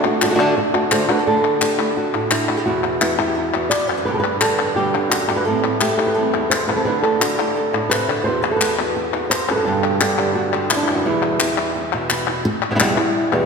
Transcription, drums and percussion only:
0.04 clap
0.22 clap
0.39 clap
0.75 clap
0.91 clap
1.09 clap
1.44 clap
1.61 clap
1.79 clap
2.14 clap
2.31 clap
2.49 clap
2.84 clap
3.01 clap
3.19 clap
3.54 clap
3.71 clap
3.90 clap
4.24 clap
4.41 clap
4.59 clap
4.95 clap
5.12 clap
5.29 clap
5.64 clap
5.81 clap
5.99 clap
6.34 clap
6.52 clap
6.69 clap
7.04 clap
7.22 clap
7.39 clap
7.75 clap
7.92 clap
8.10 clap
8.44 clap
8.61 clap
8.79 clap
9.14 clap
9.31 clap
9.49 clap
9.84 clap
10.01 clap
10.18 clap
10.53 clap
10.70 clap
10.88 clap
11.22 clap
11.40 clap
11.58 clap
11.92 clap
12.10 clap
12.27 clap
12.62 clap
12.80 clap
12.98 clap
13.33 clap

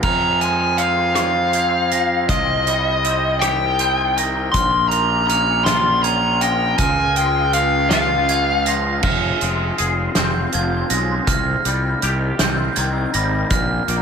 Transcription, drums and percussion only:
0.03 kick, crash
0.41 closed hi-hat
0.78 closed hi-hat
1.16 cross-stick, closed hi-hat
1.53 closed hi-hat
1.91 closed hi-hat
2.29 kick, closed hi-hat
2.67 closed hi-hat
3.04 closed hi-hat
3.42 cross-stick, closed hi-hat
3.79 closed hi-hat
4.18 closed hi-hat
4.54 kick, closed hi-hat
4.91 closed hi-hat
5.29 closed hi-hat
5.66 snare, closed hi-hat
6.04 closed hi-hat
6.41 closed hi-hat
6.78 kick, closed hi-hat
7.16 closed hi-hat
7.53 closed hi-hat
7.91 snare, closed hi-hat
8.29 closed hi-hat
8.66 closed hi-hat
9.03 kick, crash
9.41 closed hi-hat
9.78 closed hi-hat
10.15 snare, closed hi-hat
10.52 closed hi-hat
10.90 closed hi-hat
11.27 kick, closed hi-hat
11.65 closed hi-hat
12.02 closed hi-hat
12.39 snare, closed hi-hat
12.76 closed hi-hat
13.14 closed hi-hat
13.50 kick, closed hi-hat
13.88 closed hi-hat

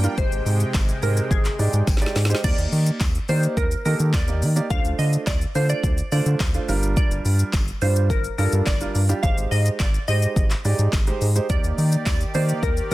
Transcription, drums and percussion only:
0.04 closed hi-hat, shaker
0.18 kick, closed hi-hat, shaker
0.32 closed hi-hat, shaker
0.46 open hi-hat, shaker
0.60 closed hi-hat, shaker
0.74 kick, snare, clap, closed hi-hat, tambourine, shaker
0.89 closed hi-hat, shaker
1.02 open hi-hat, shaker
1.17 closed hi-hat, shaker
1.31 kick, closed hi-hat, shaker
1.45 clap, closed hi-hat, shaker
1.59 open hi-hat, shaker
1.73 closed hi-hat, shaker
1.87 kick, snare, closed hi-hat, tambourine, shaker
1.97 snare
2.01 closed hi-hat, shaker
2.06 snare
2.16 snare, open hi-hat, shaker
2.25 snare
2.30 closed hi-hat, shaker
2.35 snare
2.44 kick, closed hi-hat, crash, shaker
2.58 closed hi-hat, shaker
2.72 open hi-hat, shaker
2.86 closed hi-hat, shaker
3.00 kick, snare, clap, closed hi-hat, tambourine, shaker
3.15 closed hi-hat, shaker
3.29 open hi-hat, shaker
3.43 closed hi-hat, shaker
3.57 kick, closed hi-hat, shaker
3.71 closed hi-hat, shaker
3.85 open hi-hat, shaker
4.00 closed hi-hat, shaker
4.14 kick, snare, clap, closed hi-hat, tambourine, shaker
4.28 closed hi-hat, shaker
4.42 open hi-hat, shaker
4.56 closed hi-hat, shaker
4.70 kick, closed hi-hat, shaker
4.85 closed hi-hat, shaker
4.99 open hi-hat, shaker
5.13 closed hi-hat, shaker
5.27 kick, snare, clap, closed hi-hat, tambourine, shaker
5.41 closed hi-hat, shaker
5.55 open hi-hat, shaker
5.69 closed hi-hat, shaker
5.83 kick, closed hi-hat, shaker
5.98 closed hi-hat, shaker
6.12 open hi-hat, shaker
6.26 closed hi-hat, shaker
6.40 kick, snare, clap, closed hi-hat, tambourine, shaker
6.54 closed hi-hat, shaker
6.69 open hi-hat, shaker
6.83 closed hi-hat, shaker
6.97 kick, closed hi-hat, shaker
7.11 closed hi-hat, shaker
7.25 open hi-hat, shaker
7.39 closed hi-hat, shaker
7.53 kick, snare, clap, closed hi-hat, tambourine, shaker
7.68 closed hi-hat, shaker
7.81 open hi-hat, shaker
7.96 closed hi-hat, shaker
8.10 kick, closed hi-hat, shaker
8.24 closed hi-hat, shaker
8.38 open hi-hat, shaker
8.52 closed hi-hat, shaker
8.66 kick, snare, clap, closed hi-hat, tambourine, shaker
8.81 closed hi-hat, shaker
8.95 open hi-hat, shaker
9.09 closed hi-hat, shaker
9.23 kick, closed hi-hat, shaker
9.38 closed hi-hat, shaker
9.52 open hi-hat, shaker
9.66 closed hi-hat, shaker
9.80 kick, snare, clap, closed hi-hat, tambourine, shaker
9.94 closed hi-hat, shaker
10.08 open hi-hat, shaker
10.22 closed hi-hat, shaker
10.36 kick, closed hi-hat, shaker
10.50 clap, closed hi-hat, shaker
10.65 open hi-hat, shaker
10.79 closed hi-hat, shaker
10.93 kick, snare, clap, closed hi-hat, tambourine, shaker
11.07 closed hi-hat, shaker
11.21 open hi-hat, shaker
11.36 closed hi-hat, shaker
11.50 kick, closed hi-hat, shaker
11.64 closed hi-hat, shaker
11.78 open hi-hat, shaker
11.92 closed hi-hat, shaker
12.06 kick, snare, clap, closed hi-hat, tambourine, shaker
12.21 closed hi-hat, shaker
12.34 open hi-hat, shaker
12.49 closed hi-hat, shaker
12.63 kick, closed hi-hat, shaker
12.77 closed hi-hat, shaker

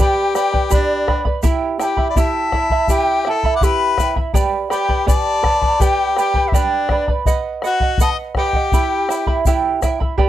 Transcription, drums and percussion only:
0.35 bombo rim, shaker
0.54 bombo low
0.71 bombo low, shaker
1.08 bombo rim, bombo low
1.25 bombo low
1.43 bombo low, shaker
1.79 bombo rim, shaker
1.97 bombo low
2.16 bombo low, shaker
2.52 bombo rim, bombo low
2.70 bombo low
2.88 bombo low, shaker
3.25 bombo rim
3.43 bombo low
3.61 bombo low, shaker
3.98 bombo rim, bombo low, shaker
4.16 bombo low
4.34 bombo low, shaker
4.70 bombo rim, shaker
4.89 bombo low
5.08 bombo low, shaker
5.44 bombo rim, bombo low
5.62 bombo low
5.80 bombo low, shaker
6.17 bombo rim, shaker
6.34 bombo low
6.52 bombo low, shaker
6.89 bombo rim, bombo low
7.08 bombo low
7.26 bombo low, shaker
7.62 bombo rim, shaker
7.80 bombo low
7.98 bombo low, shaker
8.35 bombo rim, bombo low
8.53 bombo low
8.72 bombo low, shaker
9.09 bombo rim, shaker
9.27 bombo low
9.45 bombo low, shaker
9.82 bombo rim, bombo low, shaker
10.01 bombo low
10.18 bombo low

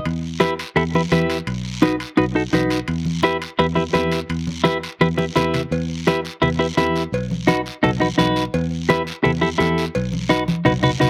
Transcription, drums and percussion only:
0.05 high conga, high timbale, long guiro
0.41 high conga, high timbale, short guiro
0.59 high timbale, short guiro
0.77 high conga, high timbale, long guiro
0.94 high conga
1.12 high conga, high timbale, short guiro
1.30 high timbale, short guiro
1.47 high conga, high timbale, long guiro
1.82 high conga, high timbale, short guiro
2.00 high timbale, short guiro
2.17 high conga, high timbale, long guiro
2.53 high conga, high timbale, low timbale, short guiro
2.70 high timbale, short guiro
2.88 high conga, high timbale, long guiro
3.05 high conga
3.23 high conga, high timbale, short guiro
3.42 high timbale, short guiro
3.59 high conga, high timbale, long guiro
3.77 high conga
3.94 high conga, high timbale, low timbale, short guiro
4.12 high timbale, short guiro
4.30 high conga, high timbale, long guiro
4.47 high conga
4.65 high conga, high timbale, short guiro
4.83 high timbale, short guiro
5.01 high conga, high timbale, long guiro
5.19 high conga
5.36 low conga, high timbale, low timbale, short guiro
5.54 low conga, high timbale, short guiro
5.72 cowbell, high conga, long guiro
6.07 cowbell, high conga, short guiro
6.25 short guiro
6.42 cowbell, high conga, low conga, long guiro
6.77 cowbell, high conga, low timbale, short guiro
6.96 short guiro
7.13 cowbell, high conga, long guiro
7.31 high conga
7.48 cowbell, high conga, short guiro
7.66 short guiro
7.84 cowbell, high conga, low conga, long guiro
8.01 high conga
8.18 cowbell, high conga, low timbale, short guiro
8.36 short guiro
8.54 cowbell, high conga, long guiro
8.89 cowbell, high conga, short guiro
9.07 short guiro
9.25 cowbell, high conga, low conga, long guiro
9.43 high conga
9.60 cowbell, high conga, low timbale, short guiro
9.78 short guiro
9.95 cowbell, high conga, long guiro
10.13 high conga
10.30 cowbell, high conga, short guiro
10.48 high conga, short guiro
10.65 cowbell, low conga, long guiro
10.83 low conga
11.01 cowbell, low conga, short guiro

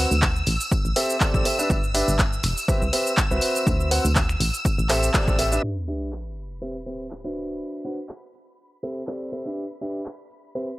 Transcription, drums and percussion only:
0.12 tambourine, shaker
0.22 kick, clap, tambourine, shaker
0.36 shaker
0.47 open hi-hat, tambourine
0.61 tambourine, shaker
0.72 kick, tambourine, shaker
0.85 shaker
0.96 open hi-hat, tambourine
1.10 tambourine, shaker
1.20 kick, clap, tambourine, shaker
1.34 kick, shaker
1.45 open hi-hat, tambourine
1.59 tambourine, shaker
1.70 kick, tambourine, shaker
1.84 shaker
1.95 open hi-hat, tambourine
2.08 tambourine, shaker
2.19 kick, clap, tambourine, shaker
2.33 shaker
2.43 finger snap, open hi-hat, tambourine
2.57 tambourine, shaker
2.68 kick, tambourine, shaker
2.82 shaker
2.93 open hi-hat, tambourine
3.07 tambourine, shaker
3.16 kick, clap, tambourine, shaker
3.31 shaker
3.41 open hi-hat, tambourine
3.55 tambourine, shaker
3.67 kick, tambourine, shaker
3.80 shaker
3.91 open hi-hat, tambourine
4.05 tambourine, shaker
4.16 kick, clap, tambourine, shaker
4.29 finger snap, shaker
4.40 open hi-hat, tambourine
4.54 tambourine, shaker
4.65 kick, tambourine, shaker
4.79 shaker
4.89 clap, open hi-hat, tambourine
5.02 tambourine, shaker
5.14 kick, clap, tambourine, shaker
5.28 kick, shaker
5.39 open hi-hat, tambourine
5.52 tambourine, shaker
6.12 clap
6.37 open hi-hat
6.86 open hi-hat
7.11 clap
7.36 open hi-hat
7.85 open hi-hat
8.09 clap
8.34 open hi-hat
8.83 open hi-hat
9.07 clap
9.32 open hi-hat
9.81 open hi-hat
10.06 clap
10.30 open hi-hat

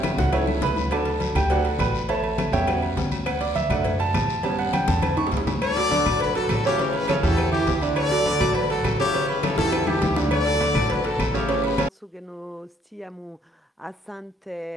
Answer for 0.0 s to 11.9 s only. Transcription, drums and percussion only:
0.03 cowbell, high bongo, high conga, low timbale, low agogo, short guiro, claves
0.18 cowbell, high bongo, high conga, short guiro
0.33 cowbell, high conga, low agogo, long guiro, claves
0.47 low bongo, high conga, low agogo
0.62 cowbell, low bongo, high conga, low timbale, short guiro
0.76 low bongo, low agogo, short guiro
0.91 cowbell, high conga, low agogo, long guiro, claves
1.05 cowbell, high conga
1.20 cowbell, high conga, low timbale, low agogo, short guiro
1.35 cowbell, high conga, low conga, low agogo, short guiro, claves
1.50 cowbell, high conga, low agogo, long guiro
1.65 cowbell, high conga, low agogo
1.79 cowbell, high conga, low timbale, low agogo, short guiro, claves
1.95 high conga, short guiro
2.09 cowbell, high conga, low agogo, long guiro
2.23 high conga, low agogo
2.38 cowbell, high conga, low timbale, low agogo, short guiro, claves
2.53 cowbell, high conga, short guiro
2.67 cowbell, high conga, low agogo, long guiro, claves
2.82 high conga, low agogo
2.97 cowbell, high conga, low timbale, short guiro
3.11 high conga, low agogo, short guiro
3.26 cowbell, high conga, low agogo, long guiro, claves
3.41 cowbell, high conga
3.56 cowbell, high conga, low timbale, low agogo, short guiro
3.70 cowbell, high conga, low conga, low agogo, short guiro, claves
3.85 cowbell, high conga, low conga, low agogo, long guiro
4.00 cowbell, high conga, low agogo
4.14 cowbell, high conga, low timbale, low agogo, short guiro, claves
4.30 high conga, short guiro
4.43 cowbell, high conga, low agogo, long guiro
4.58 high conga, low agogo
4.73 cowbell, high conga, low timbale, low agogo, short guiro, claves
4.88 cowbell, high bongo, high conga, short guiro
5.02 cowbell, high bongo, high conga, low agogo, long guiro, claves
5.17 low bongo, high timbale, low agogo
5.27 low timbale
5.32 cowbell, low conga, short guiro
5.37 low timbale
5.47 low bongo, low conga, low timbale, low agogo, short guiro
5.62 cowbell, high conga, low agogo, long guiro, claves
5.77 cowbell, high conga
5.91 cowbell, high conga, low timbale, low agogo, short guiro
6.06 cowbell, high conga, low conga, low agogo, short guiro, claves
6.20 cowbell, high conga, low agogo, long guiro
6.35 cowbell, high conga, low agogo
6.49 cowbell, high conga, low timbale, low agogo, short guiro, claves
6.65 high conga, short guiro
6.78 cowbell, high conga, low agogo, long guiro
6.93 high conga, low agogo
7.08 cowbell, high conga, low timbale, low agogo, short guiro, claves
7.23 cowbell, high conga, short guiro
7.37 cowbell, high conga, low agogo, claves
7.53 high conga, low agogo
7.67 cowbell, high conga, low timbale, short guiro
7.81 low agogo, short guiro
7.96 cowbell, high conga, low agogo, long guiro, claves
8.11 cowbell, high conga
8.26 cowbell, high conga, low timbale, low agogo, short guiro
8.40 cowbell, high conga, low conga, low agogo, short guiro, claves
8.55 cowbell, high conga, low agogo, long guiro
8.70 cowbell, high conga, low agogo
8.84 cowbell, high conga, low timbale, low agogo, short guiro, claves
9.00 high conga, short guiro
9.14 cowbell, high conga, low agogo
9.29 high conga, low agogo
9.43 cowbell, high bongo, high conga, low timbale, low agogo, short guiro, claves
9.58 cowbell, high bongo, high conga, short guiro
9.72 cowbell, high bongo, high conga, low agogo, long guiro, claves
9.87 low bongo, high conga, low agogo
10.02 cowbell, low bongo, high conga, low timbale, short guiro
10.16 low bongo, low agogo, short guiro
10.31 cowbell, high conga, low agogo, long guiro, claves
10.45 cowbell, high conga
10.60 cowbell, high conga, low timbale, low agogo, short guiro
10.75 cowbell, high conga, low conga, low agogo, short guiro, claves
10.90 cowbell, high conga, low agogo, long guiro
11.04 cowbell, high conga, low agogo
11.19 cowbell, high conga, low timbale, low agogo, short guiro, claves
11.34 high conga, short guiro
11.49 cowbell, high conga, low agogo, long guiro
11.64 high conga, low agogo
11.78 cowbell, high conga, low timbale, low agogo, short guiro, claves

